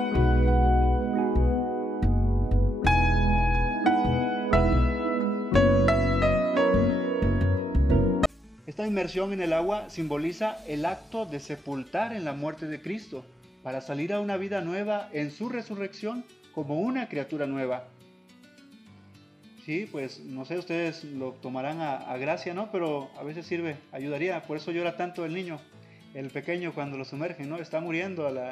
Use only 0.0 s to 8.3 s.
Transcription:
0.00 0.12 G#3 loud
0.00 0.13 B3 medium
0.00 0.14 D#4 medium
0.00 0.15 F#4 medium
0.00 0.16 B4 loud
0.00 2.46 F#5 loud
0.12 0.92 B1 medium
0.12 1.11 G#3 medium
0.12 1.11 B3 medium
0.12 1.12 D#4 medium
0.12 1.12 F#4 medium
0.16 1.13 B4 loud
1.13 2.79 G#3 medium
1.13 2.80 B3 medium
1.13 2.81 D#4 medium
1.13 2.81 F#4 medium
1.18 2.82 G#4 medium
1.35 1.45 B1 medium
2.02 2.44 F#1 medium
2.51 2.64 F#1 medium
2.82 3.62 E1 medium
2.82 3.81 G#3 medium
2.82 3.81 B3 medium
2.82 3.82 D#4 medium
2.82 3.82 E4 medium
2.87 3.83 B4 medium
2.87 3.83 G#5 loud
3.84 4.49 G#3 medium
3.84 4.49 B3 medium
3.84 4.49 D#4 medium
3.84 4.50 E4 medium
3.84 4.50 B4 loud
3.84 4.55 F#5 loud
4.05 4.15 E1 medium
4.51 4.66 E1 medium
4.51 5.49 G#3 loud
4.51 5.50 B3 medium
4.51 5.51 E4 medium
4.51 5.16 E5 medium
4.55 5.52 B4 loud
4.72 4.82 B1 medium
5.52 6.31 F#1 medium
5.52 6.50 F#3 loud
5.52 6.51 B3 medium
5.52 6.52 C#4 medium
5.52 6.52 E4 medium
5.52 5.89 C#5 loud
5.56 6.53 B4 loud
5.88 6.23 E5 loud
6.22 6.53 D#5 loud
6.53 7.86 F#3 medium
6.53 7.86 B3 medium
6.53 7.87 C#4 medium
6.53 7.88 E4 medium
6.53 7.53 C#5 medium
6.57 7.88 A#4 medium
6.74 6.84 F#1 medium
7.22 7.36 F#1 medium
7.41 7.52 F#2 medium
7.75 7.91 C#2 medium
7.89 8.03 F#1 medium
7.89 8.20 F#3 medium
7.89 8.20 B3 medium
7.89 8.20 C#4 medium
7.89 8.20 E4 medium
7.89 8.21 A#4 loud
8.22 8.26 G#3 medium
8.22 8.26 B3 medium

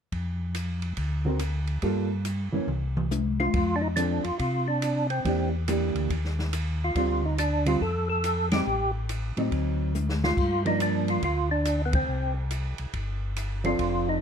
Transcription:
0.12 0.93 F2 medium
0.12 kick soft
0.12 ride soft
0.54 hi-hat pedal soft
0.54 ride medium
0.82 ride soft
0.97 1.79 D2 medium
0.97 kick soft
0.97 ride soft
1.25 1.38 D3 soft
1.25 1.39 C4 soft
1.25 1.39 F#4 medium
1.25 1.39 A#4 medium
1.39 hi-hat pedal soft
1.39 ride medium
1.67 ride soft
1.82 2.49 G2 medium
1.82 2.08 G3 soft
1.82 2.08 A#3 soft
1.82 2.08 F4 soft
1.82 2.08 A4 medium
1.82 kick soft
1.82 ride soft
2.25 hi-hat pedal soft
2.25 ride medium
2.52 2.60 G2 soft
2.52 2.66 E3 medium
2.52 2.66 A#3 soft
2.52 2.67 C#4 medium
2.67 3.49 C2 medium
2.67 mid tom soft
2.97 mid tom medium
3.11 hi-hat pedal medium
3.11 high tom medium
3.40 3.76 F4 medium
3.40 high tom medium
3.54 4.20 F2 medium
3.54 kick medium
3.54 ride medium
3.76 3.82 D4 medium
3.81 3.88 D#4 medium
3.96 4.21 F3 soft
3.96 4.21 C4 soft
3.96 4.25 D4 medium
3.96 4.22 D4 soft
3.96 4.22 A4 soft
3.96 hi-hat pedal medium
3.96 ride medium
4.23 4.32 F2 soft
4.23 4.38 F4 medium
4.23 ride soft
4.39 5.20 C3 medium
4.39 4.68 F4 medium
4.39 kick soft
4.39 ride soft
4.68 5.07 D4 medium
4.82 hi-hat pedal soft
4.82 ride medium
5.10 5.49 C4 medium
5.10 ride soft
5.25 5.91 E2 medium
5.25 5.50 E3 soft
5.25 5.50 A#3 soft
5.25 5.50 D4 soft
5.25 5.50 G4 soft
5.25 kick soft
5.25 ride soft
5.68 6.10 E3 soft
5.68 6.10 A#3 soft
5.68 6.10 D4 soft
5.68 6.11 G4 medium
5.68 hi-hat pedal medium
5.68 ride medium
5.95 6.08 D2 medium
5.95 ride soft
6.10 6.91 D#2 medium
6.10 kick soft
6.10 ride medium
6.25 snare soft
6.39 snare soft
6.53 hi-hat pedal medium
6.53 ride medium
6.84 7.26 F4 medium
6.95 7.77 D2 medium
6.95 7.21 D3 soft
6.95 7.21 G3 soft
6.95 7.21 C4 medium
6.95 7.21 F4 soft
6.95 kick soft
6.95 ride medium
7.25 7.38 D#4 medium
7.38 7.67 D4 medium
7.38 hi-hat pedal medium
7.38 ride medium
7.66 7.79 D3 soft
7.66 7.79 G3 medium
7.66 7.79 C4 medium
7.66 7.80 F4 medium
7.66 7.82 F4 medium
7.66 ride medium
7.81 8.62 F2 medium
7.81 8.08 A4 medium
7.81 kick soft
8.09 8.49 A4 loud
8.24 hi-hat pedal medium
8.24 ride medium
8.51 8.65 G3 medium
8.51 8.65 C4 medium
8.51 8.65 D#4 medium
8.51 8.91 G4 medium
8.51 snare medium
8.51 ride medium
8.66 9.33 A1 medium
9.09 hi-hat pedal medium
9.09 ride medium
9.37 9.50 A2 medium
9.37 9.92 F#3 soft
9.37 9.92 C4 medium
9.37 9.92 D#4 medium
9.37 ride soft
9.52 10.33 D2 medium
9.52 kick soft
9.52 ride soft
9.95 hi-hat pedal soft
9.95 high tom soft
10.09 snare soft
10.24 10.63 F4 loud
10.24 snare medium
10.37 11.19 G2 medium
10.37 kick medium
10.37 crash medium
10.65 11.20 F3 medium
10.65 11.20 A#3 medium
10.65 11.20 D4 medium
10.65 10.80 D#4 medium
10.65 ride soft
10.80 11.10 D4 medium
10.80 hi-hat pedal medium
10.80 ride medium
11.08 11.23 F4 medium
11.08 ride soft
11.22 12.04 D2 medium
11.22 11.49 F4 medium
11.22 kick soft
11.22 ride soft
11.51 11.82 D4 medium
11.65 hi-hat pedal medium
11.65 ride medium
11.86 11.94 B3 medium
11.93 12.34 C4 medium
11.93 kick medium
11.93 ride medium
12.08 12.75 C2 medium
12.50 hi-hat pedal medium
12.50 ride medium
12.78 12.87 C2 soft
12.78 ride soft
12.93 13.75 G1 medium
12.93 kick soft
12.93 ride soft
13.36 hi-hat pedal soft
13.36 ride medium
13.64 14.18 F3 medium
13.64 14.19 C4 medium
13.64 14.19 D4 medium
13.64 14.09 F4 medium
13.64 14.19 A4 medium
13.64 ride soft
13.79 14.22 F1 medium
13.79 kick soft
13.79 ride soft
14.09 14.22 D#4 medium

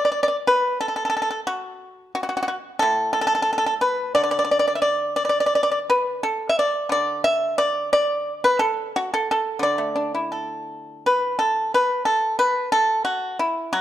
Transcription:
0.05 0.10 D5 medium
0.12 0.19 D5 soft
0.23 0.27 D5 medium
0.28 0.35 D5 soft
0.47 0.80 B4 medium
0.81 0.87 A4 medium
0.88 0.95 A4 soft
0.96 1.03 A4 medium
1.05 1.08 A4 medium
1.10 1.15 A4 medium
1.17 1.21 A4 medium
1.22 1.29 A4 medium
1.31 1.39 A4 soft
1.47 2.12 F#4 medium
2.15 2.22 F#4 medium
2.23 2.28 F#4 medium
2.29 2.36 F#4 medium
2.37 2.41 F#4 medium
2.43 2.47 F#4 medium
2.48 2.57 F#4 soft
2.79 4.16 A2 medium
2.79 3.12 A4 medium
3.13 3.20 A4 medium
3.21 3.26 A4 medium
3.27 3.34 A4 medium
3.35 3.41 A4 medium
3.42 3.50 A4 medium
3.53 3.57 A4 medium
3.58 3.65 A4 medium
3.66 3.73 A4 medium
3.81 4.13 B4 medium
4.15 6.22 D3 soft
4.15 4.22 D5 medium
4.23 4.30 D5 medium
4.31 4.37 D5 medium
4.39 4.43 D5 medium
4.45 4.50 D5 medium
4.51 4.58 D5 medium
4.59 4.66 D5 medium
4.68 4.74 D5 medium
4.75 4.81 E5 medium
4.82 5.14 D5 medium
5.16 5.24 D5 medium
5.25 5.28 D5 soft
5.29 5.38 D5 medium
5.40 5.45 D5 medium
5.46 5.54 D5 medium
5.55 5.62 D5 medium
5.63 5.70 D5 medium
5.71 5.78 D5 soft
5.90 6.21 B4 medium
6.23 6.48 A4 medium
6.49 6.56 E5 medium
6.59 6.89 D5 medium
6.89 8.92 D3 medium
6.89 7.22 D5 medium
7.24 7.55 E5 medium
7.58 7.89 D5 medium
7.93 8.39 D5 medium
8.44 8.59 B4 medium
8.59 8.90 A4 medium
8.96 9.10 F#4 medium
9.14 9.27 A4 medium
9.31 9.60 A4 medium
9.59 11.73 D3 medium
9.59 10.31 D5 medium
9.78 11.22 A3 soft
9.96 10.14 D4 soft
10.15 11.57 E4 soft
10.32 11.06 A4 soft
11.06 11.38 B4 medium
11.39 11.71 A4 medium
11.74 12.05 B4 medium
12.05 12.37 A4 medium
12.39 12.70 B4 medium
12.72 13.04 A4 medium
13.05 13.37 F#4 medium
13.39 13.71 E4 medium
13.73 13.81 F#3 medium
13.73 13.81 F#4 medium

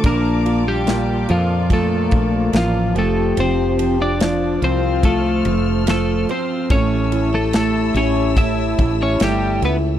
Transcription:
0.00 1.25 A#1 medium
0.00 0.83 D4 medium
0.00 6.67 F4 medium
0.00 6.67 A5 medium
0.00 2.92 D6 medium
0.00 kick loud
0.04 0.63 A#3 medium
0.04 2.92 D4 medium
0.04 0.68 A#4 medium
0.04 2.93 D5 medium
0.04 ride medium
0.46 1.27 F4 medium
0.46 ride medium
0.68 1.26 G3 medium
0.68 1.31 G4 medium
0.86 2.50 A#2 medium
0.86 2.95 A#3 loud
0.86 snare loud
0.86 ride medium
1.29 2.08 F2 medium
1.29 1.68 F3 medium
1.29 2.11 F4 medium
1.29 1.68 F4 medium
1.29 ride medium
1.70 2.92 F3 medium
1.70 2.51 A3 medium
1.70 2.57 A4 medium
1.70 kick medium
1.70 ride medium
2.11 2.51 A#1 loud
2.11 2.93 F4 medium
2.11 kick medium
2.11 ride medium
2.53 2.92 A1 medium
2.53 2.94 F3 medium
2.53 2.94 A#3 medium
2.53 2.94 F4 medium
2.53 snare loud
2.53 ride medium
2.95 3.34 F1 medium
2.95 3.35 F3 medium
2.95 3.36 A3 medium
2.95 4.20 G4 loud
2.95 3.40 A4 medium
2.95 6.67 C5 medium
2.95 ride medium
3.37 4.58 F1 medium
3.37 3.77 F3 medium
3.37 3.97 C4 medium
3.37 4.02 C5 medium
3.37 ride medium
3.79 4.20 F3 medium
3.79 ride medium
4.02 4.59 D4 medium
4.02 4.64 D5 medium
4.20 4.61 F3 medium
4.20 6.39 F4 loud
4.20 snare loud
4.20 ride medium
4.62 5.41 C2 medium
4.62 5.03 F3 medium
4.62 5.02 C4 medium
4.62 5.05 C5 loud
4.62 6.68 F6 medium
4.62 ride medium
5.03 5.45 F3 medium
5.03 5.84 A3 medium
5.03 5.89 A4 medium
5.03 kick medium
5.03 ride medium
5.45 6.25 F1 loud
5.45 5.86 F3 medium
5.45 ride medium
5.87 6.68 F3 medium
5.87 6.27 A3 medium
5.87 6.30 A4 medium
5.87 snare loud
5.87 ride medium
6.29 6.69 C4 medium
6.29 6.71 C5 loud
6.29 ride medium
6.69 7.91 A1 loud
6.69 7.53 A3 medium
6.69 7.29 C#4 medium
6.69 9.98 E4 loud
6.69 9.98 G4 medium
6.69 9.98 C#5 medium
6.69 7.35 C#5 medium
6.69 9.98 A5 medium
6.69 9.98 E6 medium
6.69 kick loud
6.69 ride medium
7.12 7.96 E4 medium
7.12 ride medium
7.34 7.53 A3 medium
7.34 7.55 A4 medium
7.53 8.36 A3 medium
7.53 7.93 A3 medium
7.53 7.93 A4 medium
7.53 snare loud
7.53 ride medium
7.94 8.74 A1 medium
7.94 8.35 C#4 medium
7.94 8.77 E4 medium
7.94 8.38 C#5 medium
7.94 ride medium
8.37 9.19 A3 medium
8.37 8.96 E4 medium
8.37 8.96 E5 medium
8.37 kick medium
8.37 ride medium
8.79 9.17 A1 loud
8.79 9.61 E4 medium
8.79 kick medium
8.79 ride medium
9.02 9.20 C#4 medium
9.02 9.22 C#5 medium
9.20 9.59 G1 medium
9.20 9.61 G3 medium
9.20 9.98 A3 medium
9.20 9.64 G4 medium
9.20 snare loud
9.20 ride medium
9.62 9.98 C#2 medium
9.62 9.76 B3 medium
9.62 9.98 E4 medium
9.62 9.76 B4 medium
9.62 ride medium

